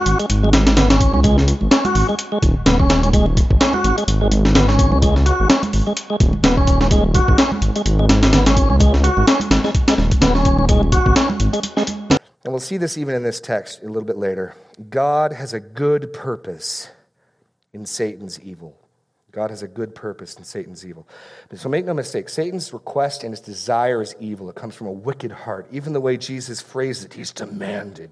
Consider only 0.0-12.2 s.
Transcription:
Already playing: F#4
0.06 G#1, closed hi-hat
0.19 G#3, closed hi-hat
0.30 G#1, closed hi-hat
0.43 G#3, muted conga
0.53 G#1, snare, closed hi-hat, high conga
0.67 snare, closed hi-hat
0.76 B3, snare, closed hi-hat, muted conga, low conga
0.90 C#4, snare, closed hi-hat
1.01 kick, closed hi-hat
1.14 C#2 C#4, high conga
1.23 G#3, kick, closed hi-hat, muted conga
1.38 snare
1.48 closed hi-hat
1.61 G#1, muted conga
1.71 C#4, snare, closed hi-hat
1.85 F#4, closed hi-hat, high conga
1.95 G#1, open hi-hat
2.09 G#3, muted conga
2.19 closed hi-hat
2.32 G#3
2.42 D#1, kick, closed hi-hat, muted conga, high conga
2.56 D#1
2.66 D#1 B3, snare, closed hi-hat, low conga
2.79 C#4, kick
2.89 snare, closed hi-hat, muted conga
3.03 C#4, closed hi-hat, high conga
3.13 G#3, kick, closed hi-hat
3.26 muted conga
3.37 kick, closed hi-hat
3.51 G#1, kick
3.60 C#4, snare, closed hi-hat
3.73 F#4, muted conga, high conga
3.84 G#1, closed hi-hat
3.97 G#3, closed hi-hat
4.08 G#1, closed hi-hat, muted conga
4.21 G#3
4.31 G#1, closed hi-hat, high conga
4.45 snare
4.54 B3, snare, closed hi-hat, muted conga, low conga
4.68 C#4, snare
4.79 kick, closed hi-hat
4.92 C#2 C#4, muted conga, high conga
5.02 G#3, kick, closed hi-hat, muted conga
5.16 snare
5.26 F#4, closed hi-hat
5.40 G#1
5.49 C#4, snare, closed hi-hat, muted conga
5.63 closed hi-hat, high conga
5.73 G#1, open hi-hat
5.87 G#3, muted conga
5.97 closed hi-hat
6.10 G#3
6.20 D#1, kick, closed hi-hat, high conga
6.33 D#1, muted conga
6.43 D#1 B3, snare, closed hi-hat, low conga
6.57 C#4, kick
6.67 kick, closed hi-hat, muted conga
6.81 C#4, snare, high conga
6.91 G#3, kick, closed hi-hat
7.14 F#4, kick, closed hi-hat, muted conga
7.28 G#1, kick
7.38 C#4, snare, closed hi-hat
7.52 muted conga, high conga
7.61 G#1, closed hi-hat
7.76 G#3, closed hi-hat
7.85 G#1, closed hi-hat
7.99 G#3, muted conga
8.09 G#1, snare, closed hi-hat, high conga
8.23 snare, closed hi-hat
8.33 B3, snare, closed hi-hat, muted conga, low conga
8.46 C#4, snare, closed hi-hat
8.57 kick, closed hi-hat
8.70 C#2 C#4, high conga
8.80 G#3, kick, closed hi-hat, muted conga
8.94 snare
9.04 F#4, closed hi-hat
9.17 G#1, muted conga
9.27 C#4, snare, closed hi-hat
9.40 closed hi-hat, high conga
9.50 G#1, snare, closed hi-hat
9.64 G#3, snare, muted conga
9.75 kick, closed hi-hat
9.88 G#3, snare, closed hi-hat
9.98 D#1, snare, muted conga, high conga
10.11 D#1, kick, closed hi-hat
10.21 D#1 B3, snare, closed hi-hat, low conga
10.35 C#4, snare
10.45 kick, closed hi-hat, muted conga
10.58 C#4, high conga
10.69 G#3, kick, closed hi-hat
10.83 muted conga
10.92 F#4, kick, closed hi-hat
11.06 G#1, kick
11.16 C#4, snare, closed hi-hat
11.30 muted conga, high conga
11.40 G#1, closed hi-hat
11.53 G#3, closed hi-hat
11.63 closed hi-hat, muted conga
11.77 G#3, snare
11.87 closed hi-hat, high conga
12.10 B3, snare, closed hi-hat, muted conga, low conga

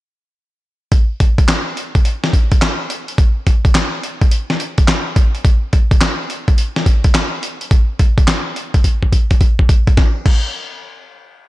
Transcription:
0.92 kick, closed hi-hat
1.20 kick, closed hi-hat
1.38 kick, closed hi-hat
1.48 snare, clap, closed hi-hat
1.77 closed hi-hat
1.95 kick, closed hi-hat
2.05 closed hi-hat
2.24 snare
2.33 kick, closed hi-hat
2.52 kick, closed hi-hat
2.62 snare, clap, closed hi-hat
2.90 closed hi-hat
3.08 closed hi-hat
3.18 kick, closed hi-hat
3.47 kick, closed hi-hat
3.65 kick, closed hi-hat
3.75 snare, clap, closed hi-hat
4.03 closed hi-hat
4.22 kick, closed hi-hat
4.31 closed hi-hat
4.50 snare
4.60 closed hi-hat
4.78 kick, closed hi-hat
4.88 snare, clap, closed hi-hat
5.16 kick, closed hi-hat
5.35 closed hi-hat
5.45 kick, closed hi-hat
5.73 kick, closed hi-hat
5.91 kick, closed hi-hat
6.01 snare, clap, closed hi-hat
6.30 closed hi-hat
6.48 kick, closed hi-hat
6.58 closed hi-hat
6.76 snare
6.86 kick, closed hi-hat
7.04 kick, closed hi-hat
7.14 snare, clap, closed hi-hat
7.43 closed hi-hat
7.61 closed hi-hat
7.71 kick, closed hi-hat
7.99 kick, closed hi-hat
8.18 kick, closed hi-hat
8.28 snare, clap, closed hi-hat
8.56 closed hi-hat
8.74 kick, closed hi-hat
8.84 kick, closed hi-hat
9.03 kick
9.12 kick, closed hi-hat
9.31 kick, closed hi-hat
9.41 kick, closed hi-hat
9.59 kick
9.69 kick, closed hi-hat
9.87 kick, closed hi-hat
9.97 kick, snare
10.26 kick, crash

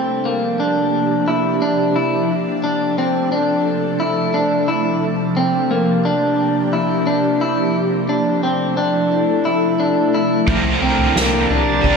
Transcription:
Already playing: C3 F3 A#3 C4 D4 G4
0.25 A#3
0.60 D4
1.28 E4
1.62 D4
1.96 E4
2.30 C3 A3 A4
2.64 D4
2.98 C4
3.32 D4
4.00 E4
4.34 D4
4.68 E4
5.02 A#3 D4 G4
5.37 C4
5.71 A#3
6.05 D4
6.73 E4
7.07 D4
7.41 E4
7.75 A3 E4 A4
8.09 D4
8.43 C4
8.77 D4
9.45 E4
9.80 D4
10.14 E4
10.47 C2 C3 F3 A#3 C4 D4 G4 A#4, kick, floor tom
10.81 C2 C4 D4 A#4 D5
10.85 C4
10.99 floor tom
11.16 C2 A#3, snare
11.50 C2 D4, floor tom
11.81 C2 F3, kick, floor tom
11.85 C4 D4
11.92 A#4

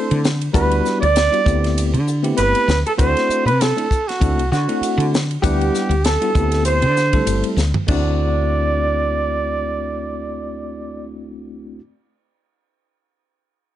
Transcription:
Already playing: A3 C4 D4 E4 A4 C5
0.11 D3, ride
0.24 snare, hi-hat pedal
0.41 ride
0.53 D2 G3 B3 D4 E4 F#4 B4, kick, hi-hat pedal, ride
0.71 ride
0.85 snare, hi-hat pedal
1.01 D2 D5, ride
1.16 snare, hi-hat pedal, ride
1.31 G3 B3 D4 E4 F#4, ride
1.45 D2 A3 B3 C4 E4 G4, kick, hi-hat pedal
1.64 snare, ride
1.78 hi-hat pedal, ride
1.94 D3, ride
2.06 E4 G4, hi-hat pedal
2.23 A3 B3 C4 E4 G4, ride
2.37 G1 B4, hi-hat pedal, ride
2.55 ride
2.68 D2, snare, hi-hat pedal
2.86 A4, ride
2.97 D2 A3 C4 D4 E4 F#4 C5, kick, hi-hat pedal, ride
3.17 snare, ride
3.29 muted fretless electric bass stroke, hi-hat pedal
3.45 C3 B4, ride
3.61 A4, snare, hi-hat pedal, ride
3.76 A3 C4 D4 E4 A4, ride
3.90 E4, kick, hi-hat pedal
4.08 F#4, snare, ride
4.20 D2 A3 C4 D4 E4 A4, kick, hi-hat pedal, ride
4.37 C2, ride
4.52 D3 E4 F#4 A4, snare, hi-hat pedal
4.68 A3 C4 D4 E4 F#4, ride
4.81 muted fretless electric bass stroke, hi-hat pedal, ride
4.98 D3, ride
5.14 snare, hi-hat pedal
5.31 ride
5.42 D2 G3 B3 D4 E4 G4 F#5, kick, hi-hat pedal, ride
5.61 ride
5.75 snare, hi-hat pedal
5.89 D2, ride
6.04 A4, snare, hi-hat pedal, ride
6.21 G3 B3 D4 E4 F#4, ride
6.35 D2 A3 B3 C4 E4 G4, kick, hi-hat pedal
6.52 snare, ride
6.65 C5, hi-hat pedal, ride
6.82 D3, ride
6.96 E4 G4, snare, hi-hat pedal
7.13 G3 A3 C4 E4 A4, kick, ride
7.26 G1, hi-hat pedal, ride
7.44 ride
7.56 D2, snare, hi-hat pedal
7.74 floor tom
7.87 D2 A3 C4 D4 E4 D5, kick, crash
7.91 F#4

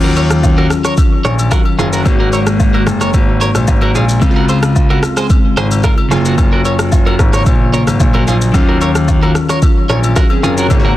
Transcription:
Already playing: D#2 D#3 F#3 C#4 F4
0.04 F#4 A#4
0.16 A#4 C#5, high agogo, shaker
0.31 cross-stick, shaker
0.43 kick, low woodblock, shaker
0.58 F#4 A#4, high agogo
0.70 cross-stick, shaker
0.85 A#4 C#5, cross-stick, shaker
0.98 kick, high agogo, shaker
1.25 A#1 A#4 C#5, cross-stick, shaker
1.39 high agogo, shaker
1.50 D#3 F#3 C#4 F4 F#4 A#4, kick, cross-stick, low woodblock, shaker
1.65 high agogo
1.79 F#1 F4 G#4, shaker
1.93 F#4 A#4, shaker
2.03 G#1 C#3 G#3 A#3, kick, high agogo, shaker
2.08 F#4
2.20 F#4 A#4
2.33 A#4 C#5, high agogo, shaker
2.47 cross-stick, shaker
2.60 kick, low woodblock, shaker
2.74 F#4 A#4, high agogo
2.87 F#1, cross-stick, shaker
3.01 A#4 C#5, cross-stick, shaker
3.14 G#1, kick, high agogo, shaker
3.41 A#4 C#5, shaker
3.55 A#1, cross-stick, high agogo, shaker
3.68 G#1, kick, low woodblock, shaker
3.81 F#4 A#4, high agogo
3.95 A#1 F4 G#4, shaker
4.09 shaker
4.19 C#2 C#3 G#3 C4, kick, high agogo, shaker
4.24 D#4
4.31 F4
4.36 F#4 A#4
4.49 G#4 C5, high agogo, shaker
4.63 cross-stick, shaker
4.76 kick, low woodblock, shaker
4.90 F#4 A#4, high agogo
5.03 cross-stick, shaker
5.17 G#4 C5, cross-stick, shaker
5.30 kick, high agogo, shaker
5.57 G#1 G#4 C5, cross-stick, shaker
5.71 high agogo, shaker
5.84 F4 A#4, kick, cross-stick, low woodblock, shaker
5.98 high agogo
6.09 F#1 C#3 F#3 A#3 F4 G#4, shaker
6.13 F4
6.25 F#4 A#4, shaker
6.38 F#1, kick, high agogo, shaker
6.53 F#4 A#4
6.65 A#4 C#5, high agogo, shaker
6.79 cross-stick, shaker
6.92 kick, low woodblock, shaker
7.06 F#4 A#4, high agogo
7.19 G#1, kick, cross-stick, shaker
7.33 A#4 C#5, cross-stick, shaker
7.46 A#1, kick, high agogo, shaker
7.72 C#3 F#3 A#3 F4 A#4 C#5, shaker
7.87 G#1, cross-stick, high agogo, shaker
8.00 A#1, kick, low woodblock, shaker
8.14 F#4 A#4, high agogo
8.28 A#1 F4 G#4, shaker
8.41 shaker
8.52 D#2 D#3 F#3 C#4, kick, high agogo, shaker
8.57 F4
8.69 F#4 A#4
8.81 A#4 C#5, high agogo, shaker
8.95 cross-stick, shaker
9.08 kick, low woodblock, shaker
9.23 F#4 A#4, high agogo
9.35 cross-stick, shaker
9.49 A#4 C#5, cross-stick, shaker
9.62 kick, high agogo, shaker
9.89 A#1 A#4 C#5, cross-stick, shaker
10.04 high agogo, shaker
10.16 F#4 A#4, kick, cross-stick, low woodblock, shaker
10.30 C4 G#4, high agogo
10.43 F#1 C#4 F4 G#4 A#4, shaker
10.57 F4 F#4 A#4 C#5, shaker
10.68 G#1 C#3 G#3 A#3, kick, high agogo, shaker
10.73 F4
10.79 F#4
10.85 F#4 A#4

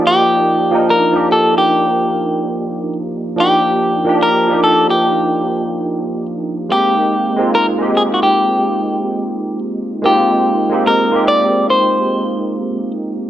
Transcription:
Already playing: F3 A#3 D#4 G4 D5 D#5
0.07 G4
0.71 F3 A#3 D4 D#4
0.75 A#4
0.90 A#4
1.12 F3 A#3 D4 D#4
1.16 G4
1.32 A4
1.58 G4
3.36 F3 A#3 D4 D#4
3.40 G4
4.04 F3 A#3 D4 D#4
4.09 G4
4.23 A#4
4.47 F3 A#3 D4 D#4
4.52 G4
4.64 A4
4.90 G4
6.69 G#3 A#3 C4 D#4 G4
6.74 G4
7.36 G#3 A#3 C4 D#4
7.41 F4
7.55 A#4
7.78 G#3 A#3 C4 D#4
7.82 G4
7.97 G#4
8.14 F#4
8.23 G4
10.02 G#3 A#3 C4 D#4 G4
10.06 F4
10.70 G#3 A#3 C4 D#4
10.74 G4
10.87 A#4
11.11 G#3 A#3 C4 D#4
11.16 G4
11.28 D5
11.70 C5

